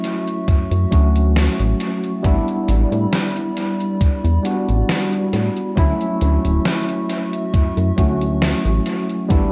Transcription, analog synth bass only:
0.48 F#2
0.71 F#2
0.92 D2
1.60 A1
2.24 A1
2.69 A1
2.92 A2
4.24 E2
4.69 A1
5.33 A2
5.77 D2
6.22 D2
6.45 D1
7.54 F#2
7.77 F#2
7.98 D2
8.65 A1
9.30 A1

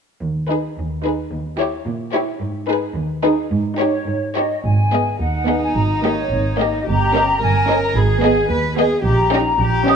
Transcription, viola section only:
0.50 D#4
1.05 D#4
1.60 E4
2.15 E4
2.69 D#4
3.24 D#4
3.80 D#4
4.36 D#4
4.93 B3
5.48 B3
6.04 A#3
6.59 A#3
7.14 C#4
7.68 C#4
8.23 B3
8.78 B3
9.33 C#4
9.88 C#4

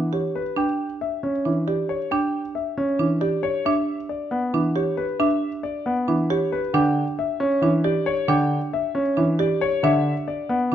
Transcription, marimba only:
Already playing: D4
0.13 G4
0.57 D4
1.45 D4
1.68 G4
2.12 D4
2.99 D4
3.21 G4
3.66 D4
4.54 D4
4.76 G4
5.20 D4
6.08 D4
6.30 G4
6.74 D4
7.63 D4
7.84 G4
8.28 D4
9.17 D4
9.39 G4
9.84 D4

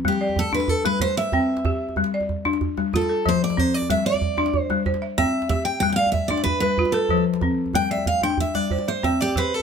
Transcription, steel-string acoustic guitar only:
0.08 G4
0.39 A4
0.54 B4
0.69 A4
0.85 B4
1.02 C5
1.17 E5
2.96 A4
3.29 C5
3.44 D5
3.59 C5
3.74 D5
3.90 E5
4.06 D5
4.61 C5
5.18 E5
5.49 E5
5.65 G5
5.80 G5
5.92 F5 G5
6.12 E5
6.28 D5
6.44 B4
6.60 B4
6.92 A4
7.75 G5
7.91 E5
8.07 F5
8.23 G5
8.40 E5
8.55 D5
8.88 C5
9.04 E5
9.21 G4 D5
9.37 B4 C5
9.54 A4

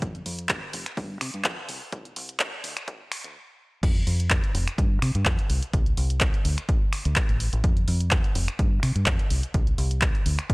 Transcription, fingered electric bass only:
0.02 F2
0.26 F2
0.73 F1
0.97 G2
1.21 C3
1.34 G2
1.45 F2
1.69 C2
1.92 C2
2.16 C2
2.64 D2
3.24 D2
3.83 F2
4.07 F2
4.54 F1
4.78 G2
5.02 C3
5.15 G2
5.26 F2
5.50 C2
5.73 C2
5.97 C2
6.45 D2
7.05 D2
7.29 A1
7.53 A1
7.64 F2
7.88 F2
8.35 F1
8.59 G2
8.83 C3
8.96 G2
9.07 F2
9.31 C2
9.54 C2
9.78 C2
10.26 D2

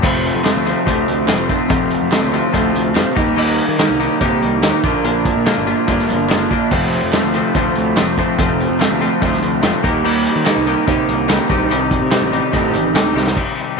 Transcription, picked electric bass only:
0.03 F1
0.35 F2
0.56 D2
0.87 D2
1.09 D2
1.29 F1
1.71 F1
2.02 F2
2.23 D2
2.54 D2
2.74 D2
2.95 F1
3.17 D#2
3.68 D#3
3.89 C2
4.21 C3
4.42 C2
4.63 D#2
4.84 A#1
5.36 A#2
5.58 G1
5.88 G2
6.10 G1
6.30 F#1
6.72 F1
7.03 F2
7.24 D2
7.55 D2
7.77 D2
7.97 F1
8.39 F1
8.69 F2
8.91 D2
9.22 D2
9.43 D2
9.63 F1
9.84 D#2
10.36 D#3
10.57 C2
10.88 C3
11.08 C2
11.30 C#2
11.50 C2
12.02 C3
12.22 A1
12.54 A2
12.73 A1
12.94 D2
13.15 C2

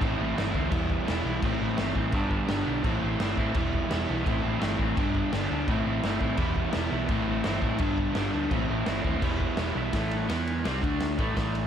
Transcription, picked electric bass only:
0.01 A1
0.19 A1
0.38 G1
0.54 D2
0.72 E1
1.08 E1
1.24 B1
1.43 A1
1.61 A1
1.78 G1
1.95 A1
2.13 G1
2.50 G1
2.67 B1
2.84 A1
3.02 A1
3.20 G1
3.37 A1
3.55 E1
3.91 E1
4.09 B1
4.26 A1
4.44 A1
4.62 G1
4.79 A1
4.97 G1
5.33 G1
5.50 D2
5.68 A1
5.86 A1
6.03 G1
6.21 A1
6.38 E1
6.74 E1
6.91 B1
7.09 A1
7.27 A1
7.44 G1
7.62 A1
7.80 G1
8.15 G1
8.33 D2
8.51 A1
8.69 A1
8.86 G1
9.04 D#2
9.22 E1
9.57 E1
9.75 B1
9.93 A1
10.29 E2
10.65 C2
10.83 D2
11.19 A1
11.37 A1

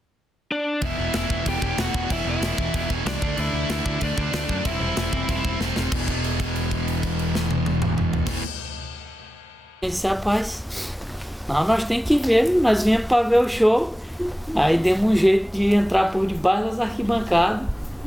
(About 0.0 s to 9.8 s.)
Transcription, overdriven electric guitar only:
0.81 E2 B2 E3
0.97 E2 B2 E3
1.14 E2 B2 E3
1.31 E2 B2 E3
1.47 E2 B2 E3
1.62 E2 B2 E3
1.79 E2 B2 E3
1.94 E2 B2 E3
2.10 E2 B2 E3
2.27 E2 B2 E3
2.43 E2 B2 E3
2.59 E2 B2 E3
2.74 E2 B2 E3
2.90 E2 B2 E3
3.05 E2 B2 E3
3.21 D3 A3 D4
3.37 D3 A3 D4
3.53 D3 A3 D4
3.69 D3 A3 D4
3.84 D3 A3 D4
3.99 D3 A3 D4
4.16 D3 A3 D4
4.31 D3 A3 D4
4.48 D3 A3 D4
4.64 C3 G3 C4
4.79 C3 G3 C4
4.97 C3 G3 C4
5.13 C3 G3 C4
5.28 C3 G3 C4
5.45 C3 G3 C4
5.60 C3 G3 C4
5.77 C3 G3 C4
5.92 E2 B2 E3
8.26 E2 B2 E3

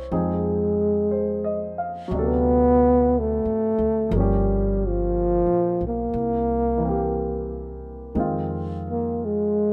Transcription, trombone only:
0.14 G#3
2.21 B3
3.19 A3
4.17 G3
4.87 F3
5.87 A#3
8.90 A#3
9.25 G#3

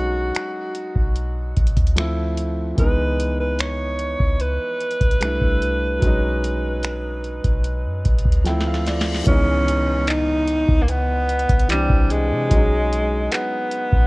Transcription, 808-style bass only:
Already playing: B1
0.96 B1
1.57 B1
1.77 D2
2.78 C#2
4.20 C#2
5.01 C2
5.42 C2
6.03 B1
7.44 B1
7.85 F#2
8.05 B1
8.25 D2
9.27 C#2
10.69 C#2
11.50 C2
11.90 C2
12.31 C3
12.51 B1
13.93 B1

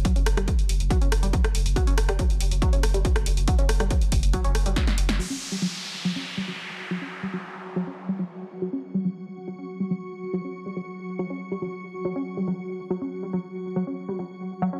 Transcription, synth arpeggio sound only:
0.05 F#3
0.16 C#4
0.37 G3
0.48 F#3
0.90 F#3
1.01 C#4
1.23 G3
1.33 F#3
1.76 F#3
1.87 C#4
2.08 G3
2.19 F#3
2.62 F#3
2.73 C#4
2.94 G3
3.05 F#3
3.48 F#3
3.58 C#4
3.80 G3
3.91 F#3
4.33 F#3
4.44 C#4
4.66 G3
4.76 F#3
5.19 F#3
5.30 C#4
5.52 G3
5.62 F#3
6.05 F#3
6.16 C#4
6.37 G3
6.48 F#3
6.91 F#3
7.01 C#4
7.23 G3
7.33 F#3
7.76 F#3
7.87 C#4
8.09 G3
8.19 F#3
8.62 F#3
8.73 C#4
8.94 G3
9.05 F#3
9.48 F#3
9.59 C#4
9.80 G3
9.91 F#3
10.33 F#3
10.45 C#4
10.66 G3
10.76 F#3
11.19 F#3
11.30 C#4
11.52 G3
11.62 F#3
12.05 F#3
12.16 C#4
12.37 G3
12.48 F#3
12.90 F#3
13.01 C#4
13.23 G3
13.33 F#3
13.76 F#3
13.87 C#4
14.09 G3
14.19 F#3
14.62 F#3
14.73 C#4

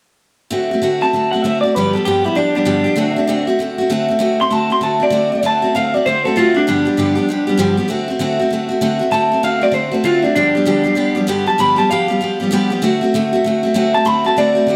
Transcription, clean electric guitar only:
1.02 A5
1.31 F#5
1.42 E5
1.61 D5
1.75 B4
1.94 A4
2.05 G4
2.25 E4
2.36 D4
2.56 D4
4.41 C6
4.52 A5
4.72 C6
4.83 A5
5.03 D5
5.46 A5
5.76 F5
5.94 D5
6.06 C5
6.25 A4
6.37 F4
6.57 D4
6.69 D4
9.12 A5
9.44 F5
9.63 D5
9.74 C5
9.94 A4
10.05 F4
10.23 D4
10.35 D4
11.48 A5
11.60 B5
11.78 A5
11.90 F5
13.94 A5
14.06 B5
14.26 A5
14.38 D5

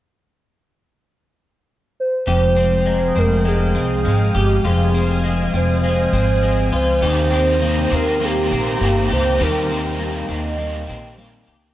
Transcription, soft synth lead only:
2.00 C5
3.18 A#4
3.47 G#4
4.37 G4
4.67 G#4
5.56 C5
6.75 C5
7.95 A#4
8.25 G4
9.13 C5
9.42 A#4
10.31 D#5

